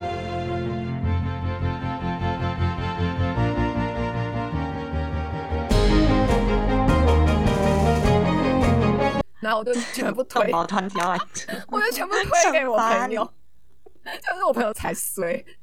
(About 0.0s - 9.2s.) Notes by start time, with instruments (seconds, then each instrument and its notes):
Already playing: double bass section F1, cello section F2, viola section A3 F4, french horn section F4, violin section C5 F5
0.45 cello section A2
0.65 cello section A#2
0.84 cello section C3
1.03 double bass section F1, cello section F2, timpani F2, viola section C4, violin section F4 A4
1.22 double bass section F1, cello section F2, viola section C4, violin section F4 A4
1.42 double bass section F1, cello section F2, viola section C4, violin section F4 A4
1.61 double bass section F1, cello section F2, viola section C4, violin section F4 A4
1.81 double bass section F1, cello section F2, viola section C4, violin section F4 A4
1.99 double bass section F1, cello section F2, viola section C4, violin section F4 A4
2.19 double bass section F1, cello section F2, viola section C4, violin section F4 A4
2.39 double bass section F1, cello section F2, viola section C4, violin section F4 A4
2.57 double bass section F1, cello section F2, viola section C4, violin section F4 A4
2.78 double bass section F1, cello section F2, viola section C4, violin section F4 A4
2.97 double bass section F1, cello section F2, viola section C4, violin section F4 A4
3.16 double bass section F1, cello section F2, viola section C4, violin section F4 A4
3.36 double bass section A#1, cello section A#2, viola section D4, violin section F4 A#4
3.55 double bass section A#1, cello section A#2, viola section D4, violin section F4 A#4
3.75 double bass section A#1, cello section A#2, viola section D4, violin section F4 A#4
3.94 double bass section A#1, cello section A#2, viola section D4, violin section F4 A#4
4.13 double bass section A#1, cello section A#2, viola section D4, violin section F4 A#4
4.32 double bass section A#1, cello section A#2, viola section D4, violin section F4 A#4
4.51 double bass section D#2, cello section D#2, viola section C#4, violin section G4 A#4
4.71 double bass section D#2, cello section D#2, viola section C#4, violin section G4 A#4
4.92 double bass section D#2, cello section D#2, viola section C#4, violin section G4 A#4
5.11 cello section D#2, double bass section D#2, viola section C#4, violin section G4 A#4
5.32 cello section D#2, double bass section D#2, viola section C#4, violin section G4 A#4
5.50 cello section D#2, double bass section D#2, french horn section A#3, viola section C#4, violin section G4 A#4
5.69 double bass section G#1, cello section G#2, french horn section G#3, viola section G#4 A#4, violin section G#4 C5, concert bass drum, snare, crash
5.88 french horn section D#4, viola section G#4 A#4, violin section C5 D#5
6.07 french horn section C4, viola section G#4 A#4, violin section C5
6.28 double bass section G#1, cello section G#2, french horn section A#3, viola section G#4 A#4, violin section A#4 C5, concert bass drum, snare
6.48 french horn section G#3, violin section G#4 C5, viola section G#4 A#4
6.67 french horn section C4, viola section G#4 A#4, violin section C5
6.87 cello section D#2, double bass section D#2, timpani D#3, french horn section C4, viola section A#4, violin section C5 D#5, concert bass drum, snare
7.07 french horn section A#3, viola section A#4, violin section A#4 D#5, snare
7.27 french horn section G#3, violin section G#4 D#5, viola section A#4, snare
7.45 double bass section D#2, cello section D#2, french horn section G3, violin section G4 D#5, viola section A#4, concert bass drum, snare
7.65 viola section A#4, violin section D#5
7.83 french horn section A#3, violin section A#4 D#5, viola section A#4
8.02 double bass section F1, cello section F2, french horn section G#3, viola section G#4 C#5, violin section G#4, concert bass drum, snare
8.06 violin section D#5
8.24 french horn section D#4, viola section G#4 C#5, violin section D#5
8.42 french horn section C4, viola section G#4 C#5, violin section C5 D#5
8.62 double bass section F1, cello section F2, french horn section A#3, viola section G#4 C#5, violin section A#4 D#5, concert bass drum, snare
8.81 french horn section G#3, violin section G#4 D#5, viola section G#4 C#5
8.99 french horn section C#4, viola section G#4 C#5, violin section C#5 D#5
9.18 french horn section C#4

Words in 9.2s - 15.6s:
然后我就全部 推 我就全部推给我朋友，就是我朋友才衰，